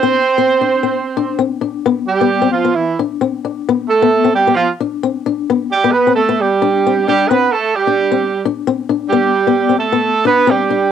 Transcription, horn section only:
Already playing: C4 C5
2.06 G3 G4
2.51 F3 F4
2.75 E3 E4
3.89 A3 A4
4.34 G3 G4
4.55 F3 F4
5.72 G3 G4
5.92 B3 B4
6.14 A3 A4
6.40 G3 G4
7.07 G3 G4
7.28 B3 B4
7.53 A3 A4
7.75 G3 G4
9.09 G3 G4
9.78 A3 A4
10.26 B3 B4
10.50 G3 G4

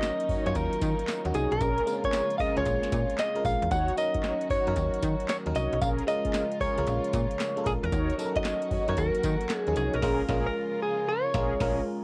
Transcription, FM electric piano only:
Already playing: F#3 C#4 D#4 A#4
0.46 F#3 C#4 D#4 F4
1.24 F#3 C#4 D#4 F#4
1.86 G#3 C4 F4 A#4
1.93 C#4
2.56 G#3 C#4 F4 G#4
3.35 G#3 C#4 F4 A#4
3.97 F#3 C#4 D#4 A#4
4.67 F#3 C#4 D#4 A#4
5.46 F#3 C#4 D#4 A#4
6.08 G#3 C#4 F4 A#4
6.77 G#3 C#4 F4 A#4
7.56 G#3 C#4 F4 A4
7.64 A#4
8.18 F#3 C#4 D#4 A4
8.25 A#4
8.88 F#3 C#4 D#4 A#4
9.67 F3 C#4 D#4 G#4
9.73 F#3
10.02 G#3 C#4 F4 A#4
10.29 G#3 C#4 F4 A#4
11.34 G#3 C#4 F4 A#4
11.60 G#3 C#4 F4 A#4

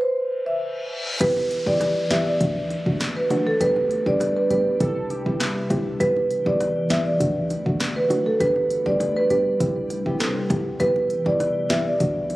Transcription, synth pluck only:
1.20 G3 B3 E4 G4
1.66 G3 B3 E4 G4
2.10 G3 B3 E4 G4
2.40 F#3 A3 D4 F#4
2.86 F#3 A3 D4 F#4
3.30 F#3 A3 D4 F#4
3.60 G3 B3 D4 G4
4.06 G3 B3 D4 G4
4.50 G3 B3 D4 G4
4.80 G3 C4 E4 G4
5.26 G3 C4 E4 G4
5.70 G3 C4 E4 G4
6.00 G3 B3 E4 G4
6.46 G3 B3 E4 G4
6.90 G3 B3 E4 G4
7.20 F#3 A3 D4 F#4
7.66 F#3 A3 D4 F#4
8.10 F#3 A3 D4 F#4
8.40 G3 B3 D4 G4
8.86 G3 B3 D4 G4
9.30 G3 B3 D4 G4
9.60 G3 C4 E4 G4
10.06 G3 C4 E4 G4
10.50 G3 C4 E4 G4
10.80 G3 B3 E4 G4
11.26 G3 B3 E4 G4
11.70 G3 B3 E4 G4
12.00 F#3 A3 D4 F#4

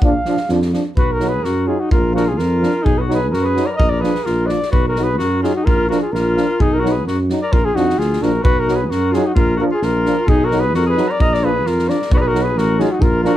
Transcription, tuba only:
0.03 A#1
0.49 F2
0.97 B1
1.44 F#2
1.92 A#1
2.39 F2
2.85 B1
3.33 F#2
3.80 A#1
4.27 A#1
4.74 B1
5.20 F#2
5.66 A#1
6.12 A#1
6.60 B1
7.06 F#2
7.52 A#1
7.75 F2
7.98 D2
8.21 A#1
8.44 B1
8.90 F#2
9.35 A#1
9.82 A#1
10.28 B1
10.74 F2
11.20 A#1
11.65 F2
12.11 B1
12.56 A1
13.00 A#1

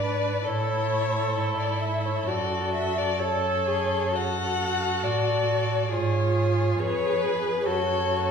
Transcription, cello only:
Already playing: G#2
0.45 A2
1.35 G#2
2.27 F#2
5.03 A2
5.92 G#2
6.79 F2
7.65 F#2

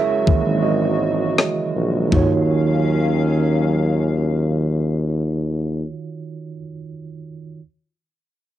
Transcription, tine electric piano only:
Already playing: C#4 E4 G#4 A#4 C#5 E5
0.26 D#3 E3 G#3 A#3
0.63 F#4 D#5
2.08 D#3 D#4
2.12 F4 F#4
2.17 C#5

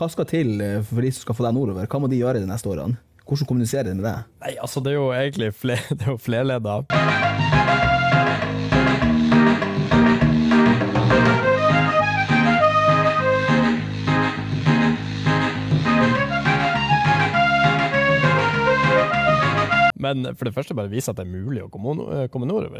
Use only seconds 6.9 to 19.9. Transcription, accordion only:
6.94 D#5
7.09 G5
7.23 F5
7.39 A#5
7.54 G#5
7.68 F5
11.11 C5
11.26 A#4
11.42 C5
11.57 D#5
11.72 F5
11.87 D#5
12.01 G#5
12.17 G5
12.31 G5
12.46 F5
12.60 D#5
13.04 D#5
13.19 C5
15.85 D#5
16.00 C5
16.16 C#5
16.31 F5
16.45 G5
16.57 F5 G5
16.75 A#5
16.89 G#5
17.04 G#5
17.19 G5
17.33 F5
17.78 F5
17.92 C#5
18.21 C5
18.36 A#4
18.67 C5
18.95 D#5
19.11 F5
19.26 D#5
19.40 C#5
19.55 D#5
19.70 F5

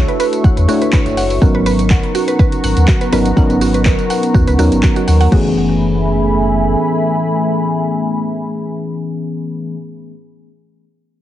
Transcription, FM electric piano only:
Already playing: A3 D4 E4 F#4 C#5
0.68 A3 D4 E4 F#4 C#5
1.41 F#3 B3 C#4 D#4 A#4
3.12 F#3 B3 C#4 D#4 A#4
3.36 F#3 B3 C#4 D#4 A#4
4.58 F#3 B3 C#4 D#4 A#4
5.31 E3 A3 B3 C#4 G#4

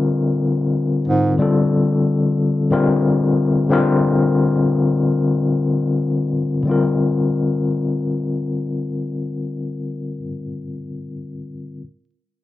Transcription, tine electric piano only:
Already playing: D3 G3 C4 F4 A#4
1.38 D3 G3 C4 F4 A4
2.71 D3 G3 C4 F4 A#4
3.69 D3 G3 C4 F4
3.73 A#4
6.63 D3 G3
6.67 C4 F4
6.71 A#4

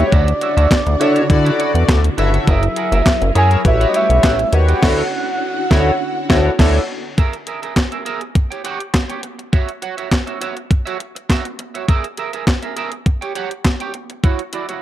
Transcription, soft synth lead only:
0.07 C#5
0.13 D5
2.50 E5
3.38 G#5
3.67 E5
3.89 D#5
3.96 E5
4.54 F#5

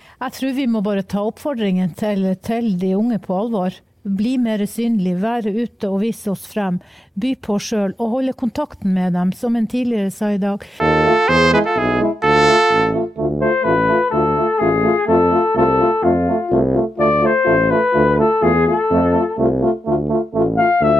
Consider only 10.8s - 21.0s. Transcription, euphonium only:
11.05 A3
11.52 G#3
11.99 G#3
12.46 A3
12.93 A3
13.17 A3
13.41 A3
13.63 A3
13.88 A3
14.12 A3
14.36 A3
14.59 A3
14.82 A3
15.07 A3
15.30 A3
15.55 A3
15.80 A3
16.03 A3
16.29 A3
16.52 A3
16.75 A3
16.98 A3
17.23 A3
17.45 A3
17.70 A3
17.93 A3
18.18 A3
18.42 A3
18.67 A3
18.91 A3
19.13 A3
19.37 A3
19.61 A3
19.86 A3
20.09 A3
20.34 A3
20.56 A3
20.81 A3

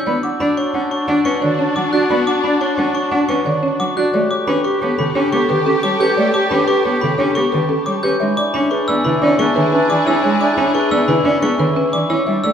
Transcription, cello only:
0.06 B3
0.40 D4
0.74 C#4
1.08 D4
1.25 C#4
1.42 D3
1.76 F#3
1.93 D4
2.10 B3
2.44 D4
2.78 C#4
3.12 D4
3.29 C#4
3.45 D3
3.80 F#3
3.97 D4
4.14 A3
4.47 C#4
4.82 B3
4.99 C#3
5.15 C#4
5.33 B3
5.49 D3
5.83 G3
6.01 C#4
6.17 A3
6.51 C#4
6.85 B3
7.02 C#3
7.19 C#4
7.36 B3
7.53 D3
7.87 G3
8.04 C#4
8.21 G#3
8.55 C#4
8.89 B3
9.06 C#3
9.22 C#4
9.39 B3
9.57 D3
9.90 E3
10.07 C#4
10.23 G#3
10.57 C#4
10.91 B3
11.08 C#3
11.25 C#4
11.42 B3
11.59 D3
11.93 E3
12.10 C#4
12.27 G3
12.44 A3

